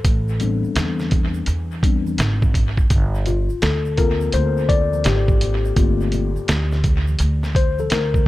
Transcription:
Already playing: A4
0.04 A1, kick, closed hi-hat, shaker
0.28 shaker
0.40 G3 B3 C4 D4, closed hi-hat, low conga, shaker
0.63 muted upright bass stroke, shaker
0.76 E2, snare, closed hi-hat, shaker
0.99 snare, shaker
1.11 kick, closed hi-hat, low conga, shaker
1.34 high conga, shaker
1.46 E2, closed hi-hat, shaker
1.71 shaker
1.83 G3 B3 C4 D4, kick, closed hi-hat, shaker
2.07 high conga, shaker
2.18 G#1, snare, closed hi-hat, shaker
2.42 kick, high conga, shaker
2.54 kick, closed hi-hat, low conga, shaker
2.77 kick, shaker
2.90 G1, kick, closed hi-hat, shaker
3.15 shaker
3.26 F4, closed hi-hat, low conga, shaker
3.50 muted upright bass stroke, shaker
3.62 D2 A4, snare, closed hi-hat, shaker
3.85 shaker
3.97 A#3 C4 F4 A4 A#4, kick, closed hi-hat, low conga, shaker
4.21 high conga, shaker
4.32 D2 C5, closed hi-hat, shaker
4.57 shaker
4.69 D5, kick, closed hi-hat, shaker
4.93 high conga, shaker
5.04 G#1 G4, snare, closed hi-hat, shaker
5.28 kick, high conga, shaker
5.41 closed hi-hat, low conga, shaker
5.65 shaker
5.76 G1 A3 A#3 C4 F4, kick, closed hi-hat, shaker
6.01 shaker
6.12 closed hi-hat, low conga, shaker
6.36 muted upright bass stroke, shaker
6.48 D2, snare, closed hi-hat, shaker
6.72 snare, shaker
6.84 kick, closed hi-hat, low conga, shaker
7.07 high conga, shaker
7.19 D2, closed hi-hat, shaker
7.43 snare, shaker
7.55 C5, kick, closed hi-hat, shaker
7.79 A4, high conga, shaker
7.90 D2 A#4, snare, closed hi-hat, shaker
8.14 kick, high conga, shaker

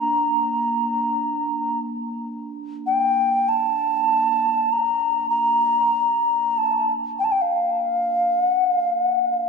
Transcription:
Already playing: A#3 D4 A#5
2.86 G5
3.48 A5
4.72 A#5
5.30 A#5
6.51 A#5
6.58 A5
7.19 G5
7.24 A5
7.31 G5
7.41 F5
8.45 F#5
8.73 F5
9.04 F#5
9.32 F5

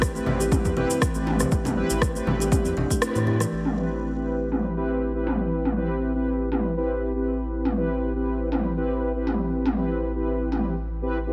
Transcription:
Already playing: A1 C4 E4 G4 B4
0.02 E4, kick, cross-stick, cabasa
0.15 A3 C4 E4 G4 B4, cabasa
0.26 A1, high conga, low conga
0.40 G4, muted conga, cabasa
0.52 C4 E4 G4 B4, kick, mid tom, cabasa
0.65 E2, kick, cabasa
0.77 A1 C4 E4 G4 B4, muted conga, low conga
0.90 high conga, cabasa
1.02 E3, kick, cross-stick, cabasa
1.14 A1 A3 C4 E4 G4 B4, cabasa
1.27 mid tom, muted conga
1.40 C4, cross-stick, low conga, cabasa
1.52 A1 A3, kick, cabasa
1.65 C4, mid tom, muted conga, low conga, cabasa
1.77 C4 E4 G4 B4
1.90 A1, high conga, cabasa
2.02 E4, kick, cross-stick, cabasa
2.15 A3 C4 E4 G4 B4, cabasa
2.27 A1, high conga, low conga
2.40 G4, muted conga, cabasa
2.52 C4 E4 G4 B4, kick, mid tom, cabasa
2.65 E2, cabasa
2.77 A1 D4, muted conga, low conga
2.90 A3, kick, cabasa
3.02 A3 C4 E4 G4 B4, cross-stick, cabasa
3.15 A2 A3, high conga, cabasa
3.27 C4 E4 G4 B4, muted conga, high conga
3.40 E3, cross-stick, cabasa
3.52 A1
3.65 mid tom
3.77 C4 E4 G4 B4
4.16 C4 E4 G4 B4
4.52 C4 E4 G4 B4, mid tom
4.77 C4 E4 G4 B4
5.15 C4 E4 G4 B4
5.27 mid tom
5.65 mid tom
5.77 C4 E4 G4 B4
6.15 C4 E4 G4 B4
6.52 C4 E4 G4 B4, mid tom
6.77 C4 E4 G4 B4
7.16 C4 E4 G4 B4
7.65 mid tom
7.77 C4 E4 G4 B4
8.16 C4 E4 G4 B4
8.52 C4 E4 G4 B4, mid tom
8.77 C4 E4 G4 B4
9.15 C4 E4 G4 B4
9.27 mid tom
9.66 mid tom
9.77 C4 E4 G4 B4
10.15 C4 E4 G4 B4
10.52 C4 E4 G4 B4, mid tom
11.02 C4 E4 G4 B4
11.27 C4 E4 G4 B4

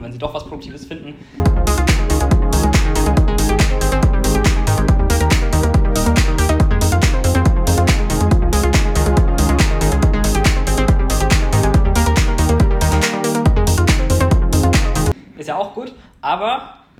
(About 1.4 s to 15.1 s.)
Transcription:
Already playing: G#3 F4
1.46 D#3 F3 C#4 G#4, kick, closed hi-hat
1.56 C#2 F3
1.67 C#2 G#3, open hi-hat
1.78 C#2 F4, closed hi-hat
1.88 D#3, kick, clap, closed hi-hat
1.99 G#3
2.10 C#2 D#3, open hi-hat
2.21 C#2 G#3, closed hi-hat
2.31 F3, kick, closed hi-hat
2.42 F3
2.53 C#2 D#3, open hi-hat
2.63 C#2 G#3, closed hi-hat
2.74 D#3, kick, clap, closed hi-hat
2.85 D#3
2.96 G#1 D#3, open hi-hat
3.06 C#2 G#3, closed hi-hat
3.17 D#3 G#3 C4 G4, kick, closed hi-hat
3.28 G#1 G#3
3.38 G#1 D#3, open hi-hat
3.49 G#1 G4, closed hi-hat
3.60 D#3, kick, clap, closed hi-hat
3.71 C4
3.81 G#1 C4, open hi-hat
3.92 G#1 C4, closed hi-hat
4.03 G3, kick, closed hi-hat
4.13 G3
4.24 G#1 D#3, open hi-hat
4.35 G#1 G4, closed hi-hat
4.45 D#3, kick, clap, closed hi-hat
4.56 G#3
4.67 G#2 D#3, open hi-hat
4.78 G#1 G#3, closed hi-hat
4.88 G3 A#3 A#4, kick, closed hi-hat
4.99 D#2 G3
5.10 D#2 A#3, open hi-hat
5.21 D#2 A#4, closed hi-hat
5.31 D#3, kick, clap, closed hi-hat
5.42 A#3
5.53 D#2 D#3, open hi-hat
5.63 D#2 A#3, closed hi-hat
5.74 G3, kick, closed hi-hat
5.85 G3
5.96 D#1 D#4, open hi-hat
6.06 D#2 A#3, closed hi-hat
6.17 D#3, kick, clap, closed hi-hat
6.28 D#3
6.38 D#2 G4, open hi-hat
6.49 D#2 D#4, closed hi-hat
6.60 D#3 G#3 C4 F4 G#4, kick, closed hi-hat
6.71 F2 G#3
6.81 F2 D#3, open hi-hat
6.92 F2 F4, closed hi-hat
7.03 D#3, kick, clap, closed hi-hat
7.14 C4
7.24 F2 C4, open hi-hat
7.35 F2 C4, closed hi-hat
7.45 F3, kick, closed hi-hat
7.56 F3
7.67 F2 D#3, open hi-hat
7.78 F2 F4, closed hi-hat
7.88 D#3, kick, clap, closed hi-hat
7.99 G#3
8.10 F1 D#3, open hi-hat
8.21 F2 G#3, closed hi-hat
8.31 F3 C#4 F4, kick, closed hi-hat
8.42 C#2 F3
8.53 C#2 G#3, open hi-hat
8.63 C#2 F4, closed hi-hat
8.74 D#3, kick, clap, closed hi-hat
8.85 G#3
8.95 C#2 D#3, open hi-hat
9.06 C#2 G#3, closed hi-hat
9.17 F3, kick, closed hi-hat
9.28 F3
9.38 C#2 D#3, open hi-hat
9.49 C#2 G#3, closed hi-hat
9.60 D#3, kick, clap, closed hi-hat
9.71 D#3
9.81 G#1 D#3, open hi-hat
9.92 C#2 G#3, closed hi-hat
10.02 D#3 C4 G4, kick, closed hi-hat
10.13 G#1 G#3
10.24 G#1 D#3, open hi-hat
10.35 G#1 G4, closed hi-hat
10.45 D#3, kick, clap, closed hi-hat
10.56 C4
10.67 G#1 C4, open hi-hat
10.78 G#1 C4, closed hi-hat
10.88 G3, kick, closed hi-hat
10.99 G3
11.10 G#1 D#3, open hi-hat
11.20 G#1 G4, closed hi-hat
11.31 D#3, kick, clap, closed hi-hat
11.42 G#3
11.53 G#2 D#3, open hi-hat
11.63 G#1 G#3, closed hi-hat
11.74 D#3 G3 A#3 A#4, kick, closed hi-hat
11.85 D#2 G3
11.95 D#2 A#3, open hi-hat
12.06 D#2 A#4, closed hi-hat
12.17 D#3, kick, clap, closed hi-hat
12.28 A#3
12.38 D#2 D#3, open hi-hat
12.49 D#2 A#3, closed hi-hat
12.60 G3, kick, closed hi-hat
12.71 G3
12.81 D#2 D#3, open hi-hat
12.92 D#2 D#3, clap, closed hi-hat
13.03 A#4, clap, closed hi-hat
13.13 G3
13.24 A#3, open hi-hat
13.35 A#3, closed hi-hat
13.46 D#3 G#3 C4 F4 G#4, kick, closed hi-hat
13.56 F2 G#3
13.67 F2 D#3, open hi-hat
13.78 F2 F4, closed hi-hat
13.88 D#3, kick, clap, closed hi-hat
13.99 C4
14.10 F2 C4, open hi-hat
14.21 F2 C4, closed hi-hat
14.31 F3, kick, closed hi-hat
14.42 F3
14.53 F2 D#3, open hi-hat
14.63 F2 F4, closed hi-hat
14.74 D#3, kick, clap, closed hi-hat
14.85 G#3
14.95 F1 D#3, open hi-hat
15.06 F2 G#3, closed hi-hat

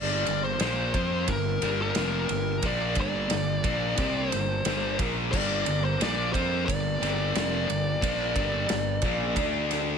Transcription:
Already playing: G1 G2 D3 G3 A#3 D4 A#4 D5
0.26 G1 G2 D3, ride
0.44 C5
0.60 A#1 A#2 F3 A#3, snare, ride
0.94 F2 F3 C4 F4, kick, ride
1.28 G1 G2 D3 A#4, kick, ride
1.62 G1 G2 D3 G3, ride
1.82 A#4
1.95 F1 F2 C3 F3, snare, ride
2.29 G1 G2 D3, ride
2.62 A#1 A#2 F3 A#3 D5, kick, ride
2.95 G1 G2 D3 G3, kick, ride
3.01 D5
3.30 G1 G2 D3, snare, ride
3.64 A#1 A#2 F3 A#3, kick, ride
3.97 C2 C3 G3 C4, kick, ride
4.29 G1 G2 C5, ride
4.33 D3, snare
4.65 G1 G2 D3 G3, snare, ride
4.99 A#1 A#2 F3 A#3, kick, ride
5.32 G1 G2 D3 D5, kick, crash
5.36 G3
5.66 G1 G2 D3, ride
5.85 C5
6.00 A#1 A#2 F3 A#3 D5, snare, ride
6.33 F2 F3 C4 F4 C5, kick, ride
6.66 G1 G2 D3 D5, kick, ride
7.01 G1 G2 D3 G3, snare, ride
7.35 F1 F2 C3 F3, snare, ride
7.68 G1 G2 D3, ride
8.01 A#1 A#2 F3 A#3, kick, ride
8.36 G1 G2 D3 G3, kick, ride
8.68 G1 G2 D3, snare, ride
8.72 D3
9.02 A#1 A#2 F3 A#3, kick, ride
9.36 D2 D3 A3 D4 A4, kick, ride
9.71 snare, ride

